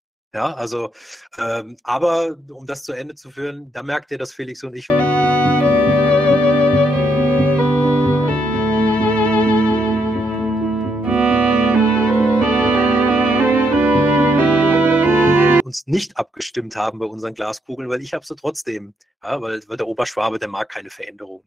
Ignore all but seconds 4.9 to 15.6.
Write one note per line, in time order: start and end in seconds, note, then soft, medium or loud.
4.90 5.66 D2 medium
4.90 5.45 D3 soft
4.90 5.02 B3 soft
4.90 8.29 B3 medium
4.90 8.31 B3 medium
4.90 5.24 D4 soft
4.90 8.25 D4 medium
4.90 5.66 F#4 medium
4.90 5.68 F#4 medium
4.90 5.00 D5 medium
4.99 5.36 B3 soft
4.99 5.63 F#5 medium
5.24 5.57 D4 soft
5.45 5.66 D3 soft
5.63 6.90 D2 medium
5.63 8.28 G4 medium
5.63 6.90 D5 medium
5.87 6.21 D3 soft
6.08 6.42 B3 soft
6.31 6.64 D3 soft
6.52 6.86 D4 soft
6.73 7.07 D3 soft
6.93 8.25 D2 soft
6.93 7.60 C#5 medium
7.17 7.51 B3 soft
7.38 7.74 D3 soft
7.59 7.96 B3 soft
7.59 8.29 B4 medium
7.83 8.20 D4 soft
8.06 8.29 D3 soft
8.28 9.66 D2 medium
8.28 11.06 A3 medium
8.28 10.88 A3 soft
8.28 11.08 E4 medium
8.28 10.84 E4 soft
8.28 10.39 A4 medium
8.28 11.06 A4 medium
8.53 8.91 A2 soft
8.77 9.14 A3 soft
9.00 9.37 A2 soft
9.24 9.61 E4 soft
9.46 9.83 A2 soft
9.70 11.05 D2 soft
9.92 10.29 A3 soft
10.15 10.53 A2 soft
10.38 10.76 A3 soft
10.61 10.99 E4 soft
10.85 11.08 A2 soft
11.07 12.37 D2 medium
11.07 13.69 A3 medium
11.07 11.76 B3 medium
11.07 11.77 F#4 medium
11.07 13.69 A4 medium
11.07 11.76 D5 soft
11.07 13.69 F#5 medium
11.30 11.66 A2 soft
11.51 11.88 A3 soft
11.74 12.43 A3 medium
11.74 12.10 D4 soft
11.74 12.11 A4 medium
11.74 12.09 B4 medium
11.96 12.32 F#4 soft
12.08 12.44 B4 medium
12.08 12.43 C5 medium
12.18 12.54 D4 soft
12.40 13.69 D2 soft
12.40 13.41 B3 medium
12.40 12.77 A4 medium
12.40 13.07 D5 medium
12.63 12.99 A2 soft
12.75 13.09 G4 medium
12.85 13.21 A3 soft
13.08 13.43 D4 soft
13.08 13.41 F#4 medium
13.08 13.42 D5 medium
13.29 13.64 F#4 soft
13.39 13.72 C4 medium
13.39 13.74 A4 medium
13.39 13.75 C5 medium
13.51 13.73 D4 soft
13.73 15.00 D2 medium
13.73 15.60 G3 medium
13.73 14.39 D4 medium
13.73 15.60 G4 medium
13.73 14.40 B4 medium
13.73 14.05 B4 medium
13.73 15.60 B4 medium
13.95 14.30 D3 soft
14.05 14.38 B4 medium
14.17 14.52 B3 soft
14.37 14.74 D4 soft
14.37 15.04 E4 medium
14.37 14.74 G4 medium
14.37 15.60 B4 medium
14.61 14.96 G4 soft
14.72 15.06 B4 medium
14.83 15.18 D4 soft
15.03 15.60 D2 medium
15.03 15.60 F4 loud
15.03 15.36 A4 medium
15.27 15.60 D3 soft
15.36 15.60 G4 medium
15.48 15.60 B3 medium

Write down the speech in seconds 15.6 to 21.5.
uns nicht abgestimmt haben bei unseren Glaskugeln, weil ich habe sie trotzdem. Ja, weil, weil der Oberschwabe, der mag keine Veränderung.